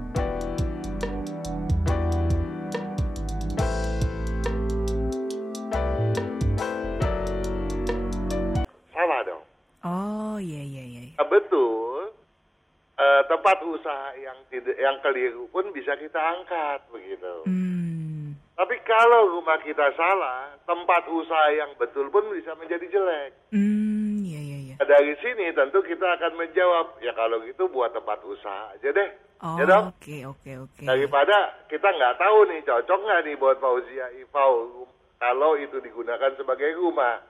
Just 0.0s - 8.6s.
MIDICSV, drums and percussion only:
0, 0, Header, 1, 2, 480
1, 0, Start_track
1, 0, Tempo, 857143
1, 90, Time_signature, 4, 2, 24, 8
1, 4842, End_track
2, 0, Start_track
2, 0, Title_t, "Drums"
2, 90, Note_on_c, 9, 36, 97
2, 90, Note_on_c, 9, 42, 68
2, 146, Note_off_c, 9, 36, 0
2, 146, Note_off_c, 9, 42, 0
2, 230, Note_on_c, 9, 42, 49
2, 286, Note_off_c, 9, 42, 0
2, 326, Note_on_c, 9, 42, 74
2, 329, Note_on_c, 9, 36, 89
2, 382, Note_off_c, 9, 42, 0
2, 385, Note_off_c, 9, 36, 0
2, 470, Note_on_c, 9, 42, 45
2, 526, Note_off_c, 9, 42, 0
2, 565, Note_on_c, 9, 42, 61
2, 576, Note_on_c, 9, 37, 100
2, 621, Note_off_c, 9, 42, 0
2, 632, Note_off_c, 9, 37, 0
2, 709, Note_on_c, 9, 42, 51
2, 765, Note_off_c, 9, 42, 0
2, 810, Note_on_c, 9, 42, 76
2, 866, Note_off_c, 9, 42, 0
2, 950, Note_on_c, 9, 36, 85
2, 950, Note_on_c, 9, 42, 46
2, 1006, Note_off_c, 9, 36, 0
2, 1006, Note_off_c, 9, 42, 0
2, 1050, Note_on_c, 9, 36, 88
2, 1052, Note_on_c, 9, 42, 80
2, 1106, Note_off_c, 9, 36, 0
2, 1108, Note_off_c, 9, 42, 0
2, 1188, Note_on_c, 9, 42, 67
2, 1244, Note_off_c, 9, 42, 0
2, 1290, Note_on_c, 9, 36, 82
2, 1291, Note_on_c, 9, 42, 45
2, 1346, Note_off_c, 9, 36, 0
2, 1347, Note_off_c, 9, 42, 0
2, 1525, Note_on_c, 9, 42, 66
2, 1537, Note_on_c, 9, 37, 110
2, 1581, Note_off_c, 9, 42, 0
2, 1593, Note_off_c, 9, 37, 0
2, 1670, Note_on_c, 9, 42, 47
2, 1672, Note_on_c, 9, 36, 94
2, 1726, Note_off_c, 9, 42, 0
2, 1728, Note_off_c, 9, 36, 0
2, 1770, Note_on_c, 9, 42, 66
2, 1826, Note_off_c, 9, 42, 0
2, 1841, Note_on_c, 9, 42, 58
2, 1897, Note_off_c, 9, 42, 0
2, 1910, Note_on_c, 9, 42, 46
2, 1961, Note_off_c, 9, 42, 0
2, 1961, Note_on_c, 9, 42, 38
2, 2009, Note_off_c, 9, 42, 0
2, 2009, Note_on_c, 9, 42, 75
2, 2009, Note_on_c, 9, 49, 97
2, 2010, Note_on_c, 9, 36, 100
2, 2065, Note_off_c, 9, 42, 0
2, 2065, Note_off_c, 9, 49, 0
2, 2066, Note_off_c, 9, 36, 0
2, 2150, Note_on_c, 9, 42, 53
2, 2206, Note_off_c, 9, 42, 0
2, 2248, Note_on_c, 9, 42, 76
2, 2250, Note_on_c, 9, 36, 99
2, 2304, Note_off_c, 9, 42, 0
2, 2306, Note_off_c, 9, 36, 0
2, 2391, Note_on_c, 9, 42, 47
2, 2447, Note_off_c, 9, 42, 0
2, 2485, Note_on_c, 9, 42, 62
2, 2497, Note_on_c, 9, 37, 107
2, 2541, Note_off_c, 9, 42, 0
2, 2553, Note_off_c, 9, 37, 0
2, 2631, Note_on_c, 9, 42, 52
2, 2687, Note_off_c, 9, 42, 0
2, 2731, Note_on_c, 9, 42, 82
2, 2787, Note_off_c, 9, 42, 0
2, 2870, Note_on_c, 9, 42, 49
2, 2926, Note_off_c, 9, 42, 0
2, 2971, Note_on_c, 9, 42, 90
2, 3027, Note_off_c, 9, 42, 0
2, 3107, Note_on_c, 9, 42, 74
2, 3163, Note_off_c, 9, 42, 0
2, 3210, Note_on_c, 9, 42, 50
2, 3266, Note_off_c, 9, 42, 0
2, 3444, Note_on_c, 9, 42, 75
2, 3457, Note_on_c, 9, 37, 117
2, 3500, Note_off_c, 9, 42, 0
2, 3513, Note_off_c, 9, 37, 0
2, 3589, Note_on_c, 9, 42, 51
2, 3592, Note_on_c, 9, 36, 108
2, 3645, Note_off_c, 9, 42, 0
2, 3648, Note_off_c, 9, 36, 0
2, 3686, Note_on_c, 9, 46, 75
2, 3742, Note_off_c, 9, 46, 0
2, 3930, Note_on_c, 9, 36, 108
2, 3931, Note_on_c, 9, 42, 67
2, 3986, Note_off_c, 9, 36, 0
2, 3987, Note_off_c, 9, 42, 0
2, 4070, Note_on_c, 9, 42, 50
2, 4126, Note_off_c, 9, 42, 0
2, 4168, Note_on_c, 9, 42, 76
2, 4224, Note_off_c, 9, 42, 0
2, 4312, Note_on_c, 9, 42, 50
2, 4368, Note_off_c, 9, 42, 0
2, 4407, Note_on_c, 9, 42, 63
2, 4418, Note_on_c, 9, 37, 110
2, 4463, Note_off_c, 9, 42, 0
2, 4474, Note_off_c, 9, 37, 0
2, 4550, Note_on_c, 9, 42, 52
2, 4606, Note_off_c, 9, 42, 0
2, 4650, Note_on_c, 9, 42, 80
2, 4706, Note_off_c, 9, 42, 0
2, 4790, Note_on_c, 9, 36, 91
2, 4791, Note_on_c, 9, 42, 47
2, 4842, Note_off_c, 9, 36, 0
2, 4842, Note_off_c, 9, 42, 0
2, 4842, End_track
0, 0, End_of_file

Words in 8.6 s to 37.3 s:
salah dong. Oh, iya iya iya. Nah, betul. eh, tempat usaha yang tidak yang keliru pun bisa kita angkat begitu. Hmm. Tapi kalau rumah kita salah, tempat usaha yang betul pun bisa menjadi jelek. Hmm, iya iya iya. Nah, dari sini tentu kita akan menjawab, ya kalau gitu buat tempat usaha aja deh. Oh, ya dong? oke oke oke. Daripada kita nggak tahu nih cocok nggak nih buat Fauzia Ifau kalau itu digunakan sebagai rumah,